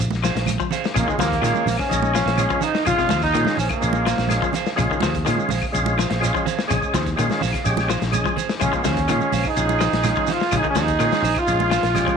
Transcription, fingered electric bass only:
0.00 0.30 A#1 medium
0.35 0.55 A#1 medium
0.96 1.06 A#1 loud
1.18 1.39 D#2 medium
1.41 1.52 A#2 medium
1.66 1.76 A#1 medium
1.92 2.22 A#1 medium
2.26 2.46 A#1 medium
2.87 2.97 A#1 medium
3.11 3.31 D#2 medium
3.34 3.45 A#2 medium
3.58 3.68 A#1 medium
3.83 4.13 A#1 medium
4.19 4.39 A#1 medium
4.79 4.89 A#1 loud
5.03 5.23 D#2 medium
5.28 5.37 A#2 medium
5.51 5.61 A#1 medium
5.75 6.05 A#1 medium
6.11 6.31 A#1 medium
6.71 6.80 A#1 loud
6.94 7.14 D#2 loud
7.18 7.28 A#2 medium
7.43 7.53 A#1 medium
7.66 7.96 A#1 medium
8.02 8.22 A#1 medium
8.61 8.71 A#1 loud
8.73 muted fingered electric bass stroke soft
8.86 9.06 D#2 medium
9.09 9.19 A#2 medium
9.34 9.43 A#1 medium
9.57 9.87 A#1 medium
9.93 10.13 A#1 medium
10.53 10.62 A#1 medium
10.75 10.96 D#2 medium
10.99 11.09 A#2 medium
11.22 11.33 A#1 medium
11.48 11.78 A#1 medium
11.83 12.04 A#1 medium

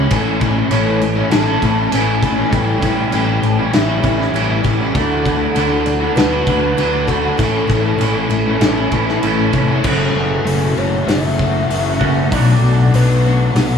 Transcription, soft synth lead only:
0.71 1.28 C#5 loud
1.30 1.93 A5 loud
1.91 2.55 G#5 loud
2.54 3.73 G5 loud
3.74 4.61 E5 medium
4.97 6.17 A4 loud
6.15 7.09 B4 loud
7.07 9.23 A4 loud
9.84 10.79 A4 medium
10.78 11.09 C#5 loud
11.08 12.35 E5 loud
12.33 12.96 D5 loud
12.95 13.56 B4 medium

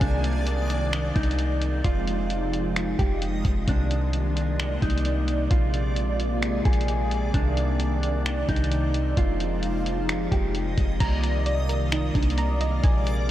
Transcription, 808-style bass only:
0.01 1.12 C2 loud
1.16 1.82 C2 loud
1.84 2.95 F1 loud
2.99 3.43 F1 loud
3.45 3.67 F1 loud
3.68 4.78 C2 loud
4.82 5.48 C2 loud
5.51 6.61 A#1 loud
6.65 7.31 A#1 loud
7.34 8.45 C2 loud
8.49 9.15 C2 loud
9.17 10.28 F1 loud
10.32 10.76 F1 loud
10.78 11.00 F1 loud
11.01 12.11 C2 loud
12.15 12.81 C2 loud
12.84 13.30 A#1 loud

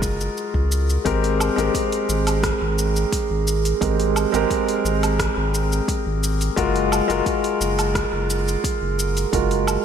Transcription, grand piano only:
0.00 1.05 G#3 medium
0.00 1.08 F4 medium
0.00 1.07 F#4 medium
0.00 1.06 A#4 medium
1.05 1.53 G#3 medium
1.05 1.54 C4 medium
1.05 1.54 G4 medium
1.05 1.54 A#4 medium
1.56 3.77 G#3 medium
1.56 3.77 C4 medium
1.56 3.78 G4 medium
1.56 3.78 A#4 medium
3.81 4.29 G#3 medium
3.81 4.30 C4 medium
3.81 4.30 G4 medium
3.81 4.30 A#4 medium
4.32 6.53 G#3 medium
4.32 6.53 C4 medium
4.32 6.54 G4 medium
4.32 6.54 A#4 medium
6.56 7.05 G#3 medium
6.56 7.05 F4 medium
6.56 7.06 F#4 medium
6.56 7.06 A#4 loud
7.08 9.28 G#3 medium
7.08 9.29 F4 medium
7.08 9.29 F#4 medium
7.08 9.30 A#4 medium
9.33 9.81 G#3 medium
9.33 9.81 F4 medium
9.33 9.82 F#4 medium
9.33 9.82 A#4 medium

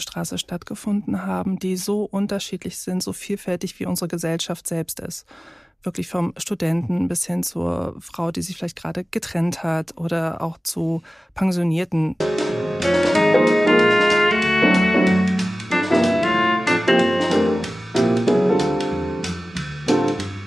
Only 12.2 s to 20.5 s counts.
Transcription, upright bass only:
12.20 12.48 C#2 medium
12.49 12.59 A#1 medium
12.59 12.69 G#1 medium
12.70 12.79 D#1 medium
12.80 13.12 F1 medium
13.13 13.44 G#1 medium
13.44 13.76 C2 medium
13.77 13.97 A#1 medium
14.10 14.41 D#2 medium
14.42 14.73 D2 medium
14.74 15.05 E2 medium
15.06 15.37 F#2 medium
15.38 15.69 A2 medium
15.70 16.01 G2 medium
16.02 16.33 D2 medium
16.34 16.65 C2 medium
16.66 16.85 A1 medium
16.87 muted upright bass stroke soft
16.98 17.29 G1 medium
17.30 17.61 F1 medium
17.63 17.94 A1 medium
17.95 18.26 A#1 medium
18.27 18.39 C2 medium
18.37 18.48 G1 medium
18.49 18.59 F1 medium
18.59 18.78 D2 medium
18.79 muted upright bass stroke soft
18.91 19.22 E2 medium
19.23 19.54 F2 medium
19.55 19.86 D2 medium
19.86 20.17 A2 medium
20.18 20.47 G2 medium

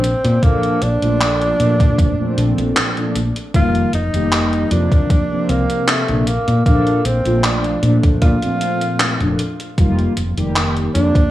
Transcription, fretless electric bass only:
0.00 0.13 A#1 medium
0.25 0.38 A#2 loud
0.82 0.97 A#1 medium
1.02 1.52 A#1 medium
1.60 2.00 A#2 medium
1.98 2.14 F1 medium
2.38 2.53 A#1 loud
2.58 2.72 A#1 medium
3.15 3.31 A#1 medium
3.54 3.84 F1 medium
3.93 4.08 F1 medium
4.14 4.63 F1 medium
4.71 4.86 F2 medium
5.49 5.64 C2 medium
6.09 6.37 A#1 medium
6.48 6.61 A#2 loud
7.05 7.20 A#1 medium
7.25 7.75 A#1 medium
7.83 7.98 A#2 medium
8.22 8.37 A#2 medium
9.20 9.34 F1 medium
9.78 10.07 F1 medium
10.17 10.32 F1 medium
10.37 10.87 F1 medium
10.95 11.10 F2 medium

